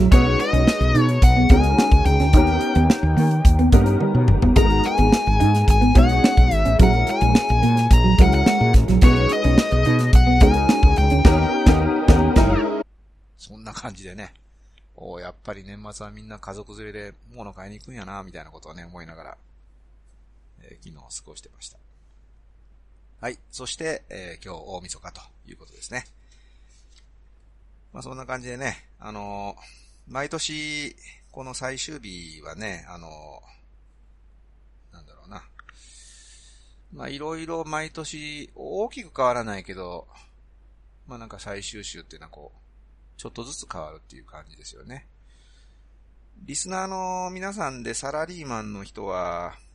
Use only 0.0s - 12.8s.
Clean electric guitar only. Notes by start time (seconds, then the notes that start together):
0.12 B3
0.39 muted clean electric guitar stroke
0.53 C#4
0.95 D#4
1.23 muted clean electric guitar stroke
1.36 B3
1.51 B3
1.78 C#4
2.07 muted clean electric guitar stroke
2.20 C#4
2.34 D#4
2.62 muted clean electric guitar stroke
2.76 B3
3.17 A#3
3.45 muted clean electric guitar stroke
3.59 B3
3.73 A#3
4.01 G3
4.15 muted clean electric guitar stroke
4.43 B3
4.57 G#3
4.84 muted clean electric guitar stroke
4.98 B3
5.40 D#4
5.67 muted clean electric guitar stroke
5.81 B3
5.95 B3
6.23 C#4
6.51 muted clean electric guitar stroke
6.65 C#4
6.79 F#3
7.07 muted clean electric guitar stroke
7.21 G#3
7.62 A#3
7.91 muted clean electric guitar stroke
8.04 F#3
8.18 F#3
8.46 G#3
8.60 muted clean electric guitar stroke
8.88 F#3
9.02 B3
9.30 muted clean electric guitar stroke
9.44 C#4
9.86 D#4
10.13 muted clean electric guitar stroke
10.27 B3
10.41 B3
10.69 C#4
10.97 muted clean electric guitar stroke
11.11 C#4